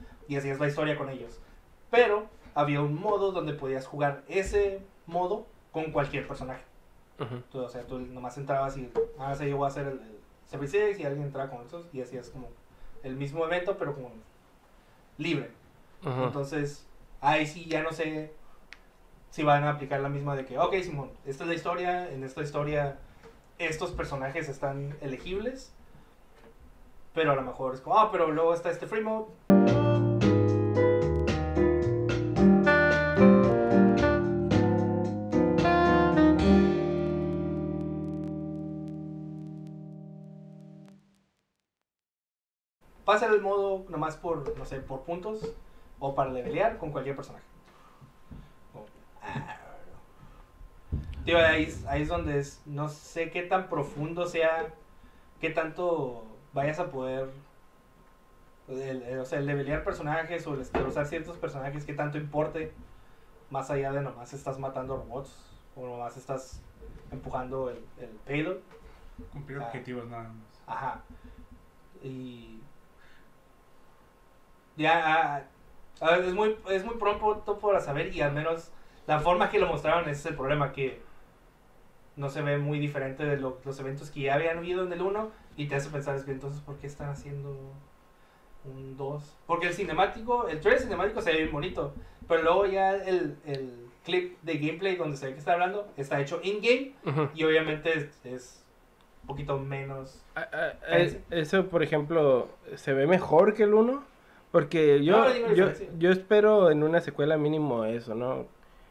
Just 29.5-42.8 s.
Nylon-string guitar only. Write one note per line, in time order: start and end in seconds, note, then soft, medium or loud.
29.50 30.19 A#2 soft
29.50 30.17 G3 medium
29.50 30.17 D4 medium
29.50 30.18 F4 medium
30.23 31.27 G#3 soft
30.23 30.71 D#4 soft
30.23 30.72 F4 soft
30.23 30.72 B4 medium
30.75 31.29 D#4 medium
30.75 31.29 F4 soft
30.75 31.29 B4 medium
31.29 32.34 D#3 medium
31.56 32.32 D#4 medium
31.56 32.32 F4 medium
31.56 32.33 B4 medium
32.36 33.41 D#3 soft
32.36 32.90 G3 soft
32.36 32.90 D4 soft
32.36 32.90 F4 medium
33.16 33.66 G3 medium
33.16 33.67 D4 medium
33.16 33.67 F4 medium
33.43 34.48 A#2 soft
33.70 34.47 G3 medium
33.70 34.47 D4 medium
33.70 34.47 F4 medium
34.51 35.56 G#2 medium
34.51 35.05 F3 medium
34.51 35.05 B3 soft
34.51 35.05 D#4 soft
35.32 35.82 F3 medium
35.32 35.81 B3 medium
35.32 35.82 D#4 medium
35.59 36.35 D#3 soft
35.86 36.39 F3 medium
35.86 36.39 B3 medium
35.86 36.40 D#4 medium
36.36 40.84 D#3 medium
36.42 40.90 G3 medium
36.47 40.94 D4 medium
36.51 40.99 F4 medium